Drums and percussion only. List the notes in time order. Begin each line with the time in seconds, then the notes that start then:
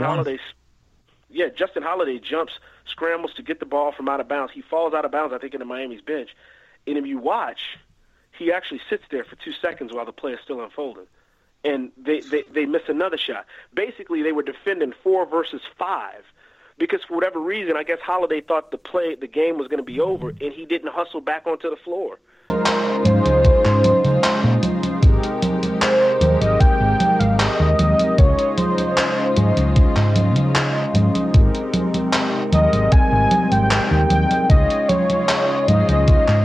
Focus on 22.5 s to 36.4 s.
22.66 clap, closed hi-hat, high conga
23.05 closed hi-hat, high conga
23.26 closed hi-hat, high conga
23.45 kick, closed hi-hat, high conga
23.65 clap
23.84 closed hi-hat, high conga
24.05 closed hi-hat, high conga
24.24 clap, closed hi-hat, high conga
24.63 closed hi-hat, high conga
24.83 closed hi-hat, high conga
25.03 kick, closed hi-hat, high conga
25.23 closed hi-hat
25.42 closed hi-hat, high conga
25.63 closed hi-hat, high conga
25.82 clap, closed hi-hat, high conga
26.21 closed hi-hat, high conga
26.42 closed hi-hat, high conga
26.61 kick, closed hi-hat, high conga
27.00 closed hi-hat, high conga
27.21 closed hi-hat, high conga
27.40 clap, closed hi-hat, high conga
27.79 closed hi-hat, high conga
27.99 closed hi-hat, high conga
28.18 kick, closed hi-hat
28.39 closed hi-hat
28.58 closed hi-hat, high conga
28.78 closed hi-hat, high conga
28.97 clap, closed hi-hat, high conga
29.36 closed hi-hat, high conga
29.57 closed hi-hat, high conga
29.76 kick, closed hi-hat, high conga
29.96 clap
30.16 closed hi-hat, high conga
30.36 closed hi-hat, high conga
30.55 clap, closed hi-hat, high conga
30.95 closed hi-hat, high conga
31.15 closed hi-hat, high conga
31.34 kick, closed hi-hat, high conga
31.55 closed hi-hat
31.74 closed hi-hat, high conga
31.94 closed hi-hat, high conga
32.13 clap, closed hi-hat, high conga
32.52 closed hi-hat, high conga
32.73 closed hi-hat, high conga
32.92 kick, closed hi-hat, high conga
33.31 closed hi-hat, high conga
33.52 closed hi-hat, high conga
33.71 clap, closed hi-hat, high conga
34.10 closed hi-hat, high conga
34.31 closed hi-hat, high conga
34.50 kick, closed hi-hat, high conga
34.70 closed hi-hat
34.89 closed hi-hat, high conga
35.10 closed hi-hat, high conga
35.29 clap, closed hi-hat, high conga
35.68 closed hi-hat, high conga
35.89 closed hi-hat, high conga
36.08 kick, closed hi-hat, high conga
36.28 clap